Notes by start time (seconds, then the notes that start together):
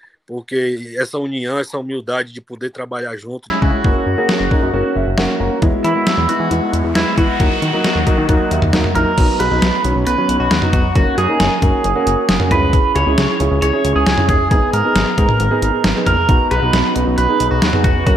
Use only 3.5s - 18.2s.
Already playing: E4
3.62 C#3 G#3 C#4 E4 F#4, kick
3.84 F#1 A#3 C#4 F#4, kick
4.06 F#2
4.18 A#3 C#4 G#4
4.29 snare
4.40 F#1
4.51 A#3 C#4 D#4, kick
4.62 F#2
4.73 F#1 A#3 C#4 F#4
4.95 F#1 E5
5.07 F#1
5.18 F#1 A#3 C#4 F#4 F#5, snare
5.40 F#1 A#3 C#4 F#4 A#5
5.62 E2 G#3 B3 E4, kick, closed hi-hat, noise sweep
5.84 E3 E4, closed hi-hat
5.95 G#3 B3 F#4
6.07 snare, closed hi-hat
6.18 E2
6.29 G#3 B3 E4 F#4, closed hi-hat
6.40 E3
6.51 E2 G#3 B3 E4, closed hi-hat
6.73 E2, closed hi-hat
6.84 E2
6.95 E2 G#3 B3 E4, snare, closed hi-hat
7.18 E3 G#3 B3 E4 F#4, kick, closed hi-hat
7.40 D#2 F#3 A#3 D#4, kick, closed hi-hat
7.62 D#3, closed hi-hat
7.73 F#3 A#3 D#4
7.84 snare, closed hi-hat
7.95 D#2
8.07 F#3 A#3 D#4, kick, closed hi-hat
8.18 D#3
8.29 D#2 F#3 A#3 D#4, kick, closed hi-hat
8.51 D#2 E5, closed hi-hat
8.62 D#2, mid tom
8.73 D#2 F#3 A#3 D#4 F#5, snare, closed hi-hat
8.84 mid tom
8.95 A#1 F#3 A#3 D#4 A#4 A#5, closed hi-hat
9.18 B1 F#3 B3 D#4, kick, closed hi-hat, crash
9.40 B1 B4, closed hi-hat, cowbell
9.51 B1 F#3 B3 D#4
9.62 B1, snare, closed hi-hat
9.84 B1 F#3 B3 C#4, closed hi-hat
9.96 B1
10.07 B1 B4, closed hi-hat
10.18 F#3 B3 C#4
10.29 B1, closed hi-hat
10.40 B1 F#4
10.51 D#2, snare, closed hi-hat
10.62 F#3 B3 D#4, mid tom
10.73 B1 F#4, kick, closed hi-hat, mid tom
10.95 F#1 A#3 C#4 F#4, kick, closed hi-hat
11.18 F#2 G#4, closed hi-hat, cowbell
11.29 A#3 C#4 D#4
11.40 F#1, snare, closed hi-hat
11.62 F#2 A#3 C#4 F#4, kick, closed hi-hat
11.84 F#1, closed hi-hat
11.95 A#3 C#4 F#4
12.06 F#1, closed hi-hat
12.29 F#1, snare, closed hi-hat
12.40 A#3 C#4 F#4, mid tom
12.51 C#2 C#4 E4 G#4 B4, closed hi-hat, mid tom
12.73 kick, closed hi-hat
12.95 C#2 C#5, closed hi-hat, cowbell
13.07 C#2 C#4 E4 G#4
13.18 C#2, snare, closed hi-hat
13.40 C#2 C#4 E4 G#4, closed hi-hat
13.51 C#2
13.62 C#2 C#5, closed hi-hat
13.73 C#4 E4 G#4
13.84 C#2, closed hi-hat
13.96 C#2 G#4
14.06 C#2, snare, closed hi-hat
14.18 C#4 E4 G#4, mid tom
14.29 D#2 G#4, kick, closed hi-hat, mid tom
14.51 G#1 B3 D#4 G#4, kick, closed hi-hat
14.73 G#2 A#4, closed hi-hat
14.84 B3 D#4 G#4
14.95 G#1, snare, closed hi-hat
15.18 G#2 B3 D#4 G#4, kick, closed hi-hat
15.29 mid tom
15.40 G#1, closed hi-hat
15.51 B3 D#4 G#4
15.62 G#1, closed hi-hat
15.84 G#1, snare, closed hi-hat
15.96 B3 D#4 G#4
16.06 A#1 A#4, closed hi-hat, mid tom
16.29 B1 B3 C#4 D#4 F#4, kick, closed hi-hat
16.51 B1 B4, closed hi-hat, cowbell
16.62 B1 B3 D#4 F#4
16.73 B1, snare, closed hi-hat
16.96 B1 B3 D#4 F#4, closed hi-hat
17.07 B1
17.18 B1 B4, closed hi-hat
17.29 B3 D#4 G#4
17.40 B1, closed hi-hat
17.51 B1 F#4
17.62 D#2, snare, closed hi-hat
17.73 B3 D#4 G#4, mid tom
17.84 B1 F#4, kick, closed hi-hat, mid tom
18.06 F#1 F#3 A#3 C#4 F#4 G#4 A#4, kick, closed hi-hat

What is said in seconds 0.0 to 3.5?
porque essa união, essa humildade de poder trabalhar junto,